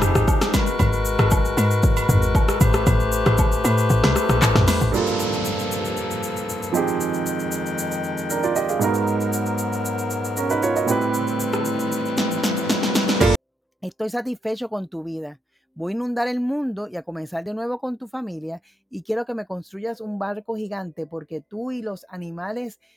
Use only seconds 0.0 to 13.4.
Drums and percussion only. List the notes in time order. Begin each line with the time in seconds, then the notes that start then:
0.02 cross-stick, mid tom, shaker
0.15 cross-stick, shaker
0.28 kick, low woodblock, shaker
0.41 cross-stick, snare, shaker
0.54 kick, snare, high agogo, shaker
0.67 shaker
0.79 kick, high agogo, shaker
0.93 shaker
1.05 shaker
1.19 cross-stick, high agogo, shaker
1.31 kick, low woodblock, shaker
1.45 shaker
1.58 high agogo, shaker
1.71 shaker
1.83 kick, shaker
1.97 high agogo, shaker
2.09 mid tom, shaker
2.22 shaker
2.35 kick, low woodblock, shaker
2.49 cross-stick, shaker
2.61 kick, high agogo, shaker
2.74 cross-stick, shaker
2.87 kick, high agogo, shaker
3.00 shaker
3.12 shaker
3.26 cross-stick, high agogo, shaker
3.38 kick, low woodblock, shaker
3.52 shaker
3.65 high agogo, shaker
3.78 shaker
3.90 shaker
4.04 cross-stick, snare, high agogo, shaker
4.16 cross-stick, shaker
4.29 cross-stick, shaker
4.42 clap, low woodblock, shaker
4.56 cross-stick, snare, mid tom, shaker
4.68 snare, open hi-hat, high agogo, shaker
4.81 shaker
4.94 shaker
5.07 shaker
5.20 shaker
5.33 shaker
5.45 shaker
5.59 shaker
5.72 shaker
5.85 shaker
5.97 shaker
6.11 shaker
6.23 shaker
6.37 shaker
6.49 shaker
6.63 shaker
6.75 shaker
6.88 shaker
7.01 shaker
7.14 shaker
7.26 shaker
7.40 shaker
7.52 shaker
7.66 shaker
7.78 shaker
7.92 shaker
8.04 shaker
8.18 shaker
8.30 shaker
8.43 shaker
8.56 shaker
8.69 shaker
8.81 shaker
8.94 shaker
9.07 shaker
9.21 shaker
9.33 shaker
9.46 shaker
9.58 shaker
9.73 shaker
9.85 shaker
9.99 shaker
10.11 shaker
10.25 shaker
10.37 shaker
10.50 shaker
10.63 shaker
10.76 shaker
10.88 shaker
11.01 shaker
11.14 shaker
11.28 shaker
11.40 shaker
11.53 cross-stick, shaker
11.65 shaker
11.80 shaker
11.92 shaker
12.05 shaker
12.17 snare, shaker
12.31 shaker
12.44 snare, shaker
12.57 shaker
12.70 snare, shaker
12.83 snare, shaker
12.95 snare, shaker
13.08 snare, shaker
13.21 kick, crash, high agogo, shaker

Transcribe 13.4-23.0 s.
Estoy satisfecho con tu vida. Voy a inundar el mundo y a comenzar de nuevo con tu familia y quiero que me construyas un barco gigante porque tú y los animales,